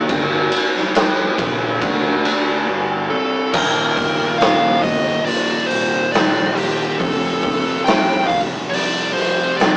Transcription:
Already playing: G3 A4 D5
0.09 G1 G2 D3, kick, ride
0.52 ride
0.76 snare
0.95 snare, ride
1.38 A#1 A#2 F3 A#3, kick, ride
1.82 D2 D3 A3 D4 D5, kick, ride
2.25 ride
2.68 G2 D3 G3
3.10 C3 G3 C4 A4
3.52 D#1 D#2 A#2 D#3 A#3 F4 A#4, kick, crash
3.57 D#3
3.97 G1, kick, open hi-hat
4.38 D#1 F5, snare, open hi-hat
4.83 G1 D#5, kick, open hi-hat
5.25 A#1 D#2 A#2 D#3 D5, open hi-hat
5.67 C2 D#3 C5, open hi-hat
5.72 D#2 A#2
6.12 A#1 D#2 A#2 D#3 D5, snare, open hi-hat
6.55 G4, open hi-hat
6.99 F1 F2 C3 F3 C4 G4 A4, kick, open hi-hat
7.43 kick, open hi-hat
7.84 A1 G5, open hi-hat
7.88 snare
8.27 F5, kick, open hi-hat
8.70 C2 F2 D5, open hi-hat
8.74 C3 F3
9.13 C3 F3 C5, open hi-hat
9.18 F2
9.57 F1 F2 C3 D5, open hi-hat
9.61 F3, snare

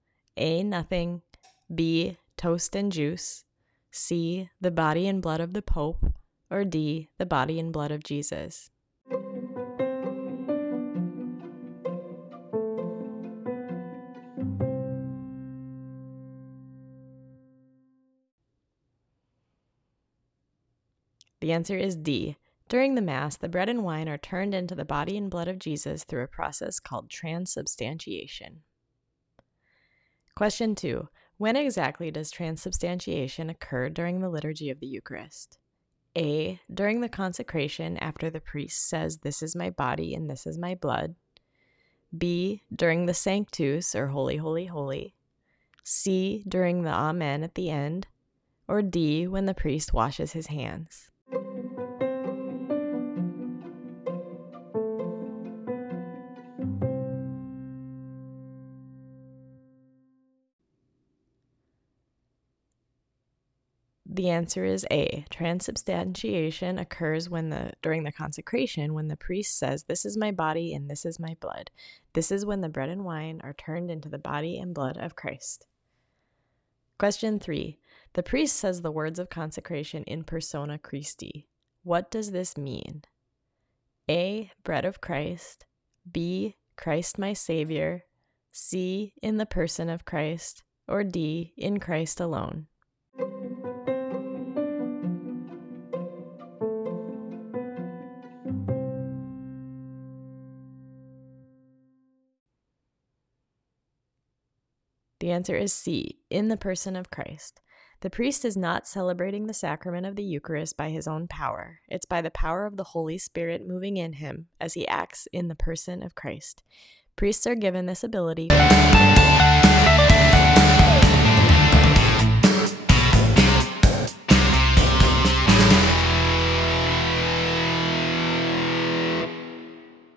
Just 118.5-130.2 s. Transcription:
Already playing: D2 D3 A3 D4 D5
118.60 F#5
118.70 D2, snare, crash
118.93 G2 A5, kick
119.16 D2 A5, kick, crash
119.39 D2 D3 A3 D4 F#5
119.62 D2 D3 A3, snare, crash
119.66 D4
119.86 D2 E5
119.98 D5
120.08 D2 D3 A3 D4 E5, kick, crash
120.33 D2 F#5, kick
120.55 D2, snare, crash
120.79 D2, kick
121.02 D2, kick, snare
121.14 high tom
121.25 A2 A3 D4
121.29 D3
121.37 mid tom
121.49 D2 D3 A3 D4, mid tom
121.72 D2, floor tom
121.84 floor tom
121.96 A1 A2, kick, closed hi-hat
122.18 A1 A2, closed hi-hat
122.43 muted distorted electric guitar stroke, snare, closed hi-hat
122.66 closed hi-hat
122.89 B1 B2, kick, closed hi-hat
123.13 A1 A2, kick, closed hi-hat
123.36 C2 C3, snare, closed hi-hat
123.60 closed hi-hat
123.83 kick, closed hi-hat
124.07 closed hi-hat
124.29 C2 C3, snare, closed hi-hat
124.53 C2 C3, closed hi-hat
124.77 kick, closed hi-hat
125.00 kick, closed hi-hat
125.25 snare
125.47 A1 A2, snare
125.59 snare
125.69 E1 E2 B2, snare, crash
125.73 E3

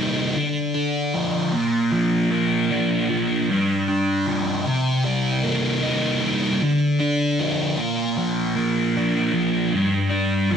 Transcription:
Already playing: C3 G3 A#3 D#4
0.35 D3
0.74 D4
1.14 F3
1.53 A#2
1.91 F3
2.31 A#3
2.71 D4
3.09 F3
3.48 G2
3.88 D4
4.27 F3
4.65 C3
5.04 G3
5.43 A#3
5.82 D#4
6.21 G3
6.62 D3
6.99 D4
7.39 F3
7.78 A#2
8.17 F3
8.56 A#3
8.96 D4
9.33 F3
9.73 G2
10.10 D4
10.50 F3

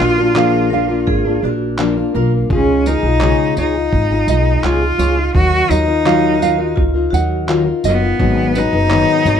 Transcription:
Already playing: F4
0.00 A#1 A#3 D4 F4 F#4 A#4 D5, clap
0.18 A#3 D4 F4 A#4
0.34 A#2 F3 A#3 D4 F4 G#4 A#4 F5, clap
0.70 A#3 D4 F4 A#4 F5
0.75 A#4
0.89 A#3 D4 F4 A#4
1.07 G#1 G#4, kick
1.25 A#3 D4 F4 A#4
1.42 A#1 A#3 D4 F#4 A#4 D5
1.78 A#2 F3 A#3 D4 F4 A#4, clap
1.97 A#3 D4 F4 A#4
2.14 B1 A#3 D4 F4 A#4
2.50 C#2 C#3 G#3 C#4 D#4 F4 G#4, kick
2.86 G#3 D#4 F4 G#4 A#4, tambourine
3.03 B1 F4 G#4
3.07 D#4
3.21 C#3 G#3 D#4 F4 G#4 C#5, clap
3.57 C#2 G#3 D#4 F4 G#4 C#5, tambourine
3.74 D#4 F4 G#4
3.93 G#1, kick
4.11 D#4 F4 G#4
4.27 B1 G#3 D#4 F4 G#4 D#5, tambourine
4.63 C#2 C#3 G#3 D#4 F4 G#4 C#5, clap
4.82 D#4 F4 G#4
4.98 C#2 G#3 D#4 F4 G#4 C#5, tambourine
5.15 D#4 F4 G#4
5.34 D#2 D#3 F#3 D#4 F#4 A#4, kick
5.69 D#2 F#3 D#4 F4 A#4 D#5, tambourine
5.87 D#4 F4 A#4
6.05 D#3 F#3 D#4 F4 A#4 F5, clap
6.40 F#3 D#4 F4 F#4 A#4 F5, tambourine
6.58 D#4 F4 A#4
6.76 C#2 F4, kick
6.94 D#4 F4 A#4
7.10 D#2 F#3 D#4 F#4 F#5, tambourine
7.15 A#4
7.47 D#3 F#3 D#4 F4 A#4, clap
7.65 D#4 F4 A#4
7.84 F#1 F#3 B3 D#4 F4 A#4 D#5, tambourine
8.01 D#4 F4 A#4
8.19 G#1 G#2 D#3 F#3 B3 D#4 G#4, kick
8.55 F#3 B3 D#4 G#4 B4, tambourine
8.73 F#1 F#3 B3 D#4 G#4
8.90 G#2 D#3 F#3 B3 D#4 G#4 C#5, clap
9.25 G#1 F#3 B3 D#4 G#4 C#5, tambourine

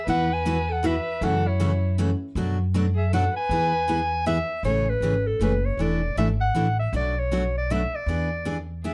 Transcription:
0.07 E2 E3 B3 E4 F#4 B4 F#5
0.32 B4 G#5
0.45 E3 B3 E4 F#4 B4
0.69 A4 F#5
0.83 E3 B3 E4 F#4 B4 E5
1.21 F#2 C#3 E3 A3 C#4 F#4 A4 F#5
1.46 E4 C#5
1.60 C#3 E3 A3 C#4 F#4
1.98 C#3 E3 A3 C#4 F#4
2.35 F#2 B2 F#3 A3 D4 F#4
2.74 B2 F#3 A3 D4 F#4
2.95 G#4 E5
3.11 B2 F#3 A3 D4 F#4 A4 F#5
3.35 B4 G#5
3.49 E2 E3 B3 E4 G#4
3.88 E3 B3 E4 G#4
4.26 E3 B3 E4 G#4 E5
4.63 A1 C#3 E3 A3 C#4 G#4 C#5
4.89 B4
5.01 G#1 C#3 E3 A3 C#4 G#4
5.27 A4
5.39 F#1 C#3 E3 A3 C#4 G#4 B4
5.65 C#5
5.77 E1 E3 A3 D4 E4 A4
5.82 D5
6.16 G#1 E3 A3 D4 E4 A4 E5
6.41 F#5
6.54 A1 E3 A3 D4 E4 A4
6.79 E5
6.93 B1 B2 F#3 A3 D4 F#4 D5
7.19 C#5
7.31 B2 F#3 A3 D4 F#4
7.58 D5
7.70 B2 F#3 A3 D4 F#4 E5
7.95 D5
8.06 E2 E3 B3 D4 G#4
8.45 E3 B3 D4 G#4
8.84 E3 B3 D4 G#4 E5

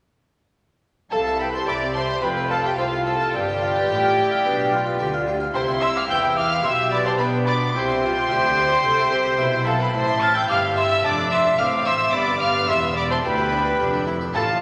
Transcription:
1.11 C2 A4 F5 A5
1.27 E4
1.40 C4 B4 G5 B5
1.53 G4 C5 A5 C6
1.67 C2 C3 E4 G4 D5 B5 D6
1.83 C4
1.94 E4 C5 A5 C6
2.10 C5
2.22 F1 F2 F4 B4 G5 B5
2.37 A4
2.50 F4 A4 F5 A5
2.64 G4 C5 E5 G5
2.78 C2 F4 A4 C5 F5
2.93 F4
3.06 A4 F5 A5
3.21 F5
3.33 G1 G2 G4 D5 G5
3.49 G4
3.61 F4
3.76 B4
3.89 A1 A2 E4 G4
4.03 F4
4.17 G4
4.31 F5
4.44 B1 B2 B3 D4
4.59 G4
4.72 F4
4.86 B4
4.99 D2 D3 G4
5.13 F4
5.27 F4 G4
5.40 F5
5.54 C2 C3 E4 C5 G5 C6
5.68 E4
5.82 C4 E5 C6 E6
5.95 G4 F5 D6 F6
6.08 E2 E3 E4 G5 E6 G6
6.24 C4
6.37 E4 F5 D6 F6
6.52 C5
6.64 B1 B2 G4 E5 C6 E6
6.79 D4
6.91 B3 D5 B5 D6
7.05 G4 C5 A5 C6
7.18 B2 B3 D4 B4 G5 B5
7.33 B3
7.46 D4 D5 B5 D6
7.61 D5
7.74 C2 C3 E4 C5 G5 C6
7.88 E4
8.02 C4 F4
8.15 G4
8.28 D2 D3 E4 G4
8.43 C4
8.56 E4
8.70 C5
8.83 C2 C3 A4
8.98 E4
9.11 C4 G4
9.25 G4
9.38 B1 B2 E4
9.52 C4
9.65 E4 A4 F5 A5
9.79 B4 C5 G5 B5
9.93 A1 A2 E4 C5 A5 C6
10.08 E4
10.19 C4 A5 F6 A6
10.35 A4 G5 E6 G6
10.49 G1 G2 E4 F5 D6 F6
10.62 C4
10.75 E4 E5 C6 E6
10.89 C5
11.03 F1 F2 D4 D5 A5 D6
11.17 A4
11.30 D4 E5 C6 E6
11.44 A4
11.58 A1 A2 C4 D4 F5 D6 F6
11.72 A3
11.86 A4 E5 C6 E6
12.00 D5
12.12 G1 G2 B3 D5 B5 D6
12.28 G4
12.40 D4 F5 D6 F6
12.55 B4
12.69 E1 E2 B3 G4 E5 C6 E6
12.83 D4
12.96 G4 D5 B5 D6
13.10 C5 D5 A5 C6
13.23 D2 B3 E4 B4 G5 B5
13.37 G4
13.51 D4
13.66 B4
13.79 F1 F2 D4 G4
13.94 D4
14.07 E4 G4
14.21 D5
14.34 A1 A2 F4 A4 F5 A5
14.48 F4

